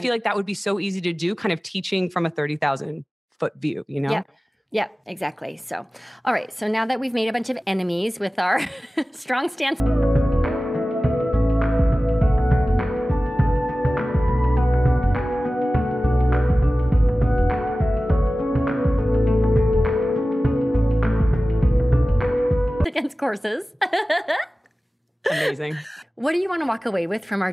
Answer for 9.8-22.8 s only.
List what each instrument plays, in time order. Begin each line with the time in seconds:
Already playing: analog synth bass A1, guzheng F#3 A3 C#4, ambient pad B3 E4 A4 C#5
9.86 guzheng B3, soft synth lead C#5, closed hi-hat, cabasa
10.02 cajon slap
10.15 guzheng B3, cajon bass, cabasa
10.32 analog synth bass E1, cajon slap, closed hi-hat, cabasa
10.45 guzheng A3, soft synth lead E5, clap, closed hi-hat, cabasa
10.62 closed hi-hat
10.74 guzheng F#3, cabasa
10.91 closed hi-hat, cabasa
11.04 guzheng B3, cajon bass, closed hi-hat, cabasa
11.20 cajon slap, closed hi-hat
11.33 analog synth bass A1, guzheng C#4, cabasa
11.50 closed hi-hat, cabasa
11.63 guzheng B3, soft synth lead E5, clap, closed hi-hat, cabasa
11.79 kick, closed hi-hat, cabasa
11.92 guzheng B3, cajon bass, cabasa
12.09 closed hi-hat, cabasa
12.21 analog synth bass B1, guzheng A3, ambient pad B3 D4 F#4 D5, soft synth lead F#5, kick, closed hi-hat, cabasa
12.38 cajon slap
12.51 guzheng F#3, cajon bass, cabasa
12.67 analog synth bass F#1, cajon slap, closed hi-hat, cabasa
12.80 guzheng B3, clap, closed hi-hat, cabasa
12.97 closed hi-hat
13.10 guzheng D4, soft synth lead A5, kick, cabasa
13.26 closed hi-hat, cabasa
13.39 guzheng B3, kick, cajon bass, closed hi-hat, cabasa
13.56 closed hi-hat
13.69 guzheng B3, cabasa
13.85 cajon bass, closed hi-hat, cabasa
13.98 guzheng A3, soft synth lead B5, clap, closed hi-hat, cabasa
14.14 kick, cajon slap, closed hi-hat, cabasa
14.27 analog synth bass B1, guzheng F#3, cabasa
14.44 cajon slap, closed hi-hat, cabasa
14.57 guzheng B3, soft synth lead F#5, closed hi-hat, cabasa
14.74 cajon slap
14.85 guzheng D4, cajon bass, cabasa
15.03 analog synth bass F#1, cajon slap, closed hi-hat, cabasa
15.15 guzheng B3, soft synth lead G#5, clap, closed hi-hat, cabasa
15.32 closed hi-hat
15.45 guzheng B3, soft synth lead F#5, cabasa
15.62 closed hi-hat, cabasa
15.74 guzheng A3, cajon bass, closed hi-hat, cabasa
15.91 cajon slap, closed hi-hat
16.04 analog synth bass B1, guzheng D4, cabasa
16.20 closed hi-hat, cabasa
16.33 guzheng B3, clap, closed hi-hat, cabasa
16.50 kick, closed hi-hat, cabasa
16.62 guzheng D4, cajon bass, cabasa
16.79 closed hi-hat, cabasa
16.92 analog synth bass A1, ambient pad B3 E4 A4 C#5, guzheng B3, kick, closed hi-hat, cabasa
17.09 cajon slap
17.21 guzheng B3, soft synth lead F#5, cajon bass, cabasa
17.38 analog synth bass E1, cajon slap, closed hi-hat, cabasa
17.51 guzheng A3, clap, closed hi-hat, cabasa
17.67 closed hi-hat
17.80 guzheng F#3, soft synth lead E5, kick, cabasa
17.97 closed hi-hat, cabasa
18.10 guzheng B3, soft synth lead C#5, cajon bass, kick, closed hi-hat, cabasa
18.26 closed hi-hat
18.39 guzheng C#4, cabasa
18.55 cajon bass, closed hi-hat, cabasa
18.68 guzheng B3, clap, closed hi-hat, cabasa
18.85 kick, cajon slap, closed hi-hat, cabasa
18.98 analog synth bass A1, guzheng B3, soft synth lead A4, cabasa
19.14 cajon slap, closed hi-hat, cabasa
19.27 guzheng A3, closed hi-hat, cabasa
19.44 cajon slap
19.56 guzheng F#3, cajon bass, cabasa
19.73 analog synth bass E1, cajon slap, closed hi-hat, cabasa
19.86 guzheng B3, clap, closed hi-hat, cabasa
20.02 closed hi-hat
20.15 guzheng C#4, cabasa
20.32 closed hi-hat, cabasa
20.45 guzheng B3, cajon bass, closed hi-hat, cabasa
20.61 cajon slap, closed hi-hat
20.74 analog synth bass A1, guzheng B3, cabasa
20.91 closed hi-hat, cabasa
21.03 guzheng A3, clap, closed hi-hat, cabasa
21.20 kick, closed hi-hat, cabasa
21.33 guzheng F#3, cajon bass, cabasa
21.50 closed hi-hat, cabasa
21.62 analog synth bass B1, guzheng B3, ambient pad D4 F#4 D5, kick, closed hi-hat, cabasa
21.80 cajon slap
21.92 guzheng D4, cajon bass, cabasa
22.08 analog synth bass F#1, cajon slap, closed hi-hat, cabasa
22.21 guzheng B3, soft synth lead B4, clap, closed hi-hat, cabasa
22.38 closed hi-hat
22.51 guzheng B3, kick, cabasa
22.68 closed hi-hat, cabasa
22.80 guzheng A3, soft synth lead D5, cajon bass, kick, closed hi-hat, cabasa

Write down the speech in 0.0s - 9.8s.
feel like that would be so easy to do kind of teaching from a 30,000 foot view you know yeah yeah, exactly. So, all right. So now that we've made a bunch of enemies with our strong stance